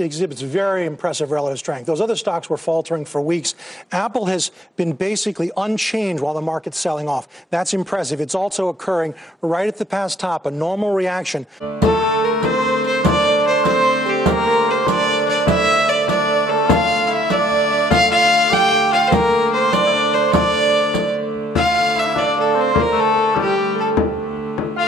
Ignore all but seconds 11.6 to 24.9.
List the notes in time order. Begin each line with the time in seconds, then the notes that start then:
Already playing: D3 A3 D5 E5
11.62 frame drum
11.81 D3 A3 A4, riq, frame drum
12.01 A3 A4
12.23 A#4
12.42 C4 C5, riq, frame drum
12.65 frame drum
12.84 C5, riq
13.03 D4 D5, riq, frame drum
13.27 D5
13.45 C5
13.65 C4 C5, riq, frame drum
13.86 frame drum
14.05 G4, riq
14.26 A#3 A#4, riq, frame drum
14.42 A#3 C5
14.47 A#4
14.68 C5
14.87 D4 D5, riq, frame drum
15.08 frame drum
15.26 D4 D5, riq
15.46 E4 E5, riq, frame drum
15.61 E5
15.75 E5
15.88 D5
16.07 D4 D5, riq, frame drum
16.47 A3 A4
16.52 A#3
16.59 A3
16.67 D3 A3 F4 F5, riq, frame drum
16.90 F5
17.07 E4 F5
17.11 E5
17.30 D4 D5, riq, frame drum
17.51 frame drum
17.71 E5, riq
17.90 F4 F5, riq, frame drum
18.11 F4 F5
18.50 G4 G5, riq, frame drum
18.71 G5, frame drum
18.92 F4 F5, riq
19.07 A#4 C5
19.12 A#3 A#4, riq, frame drum
19.53 C5
19.72 D4 D5, riq, frame drum
19.87 E4
19.93 D4 D5, frame drum
20.13 C5, riq
20.33 D4 D5, riq, frame drum
20.55 frame drum
20.94 riq, frame drum
21.35 frame drum
21.55 D3 A3 F4 F5, frame drum
21.74 F5
21.96 E4 E5, frame drum
22.01 D4
22.07 E4
22.15 D4 D5, frame drum
22.22 D5
22.26 D5
22.36 A4
22.55 C4 C5
22.61 C5
22.74 A#3 A#4, frame drum
22.81 A#4
22.92 A3 A4
23.00 A4
23.15 A4, frame drum
23.29 A4
23.35 G3 G4, frame drum
23.41 G4
23.57 G3
23.75 A4
23.80 A4
23.97 frame drum
24.38 frame drum
24.58 frame drum
24.76 F4 F5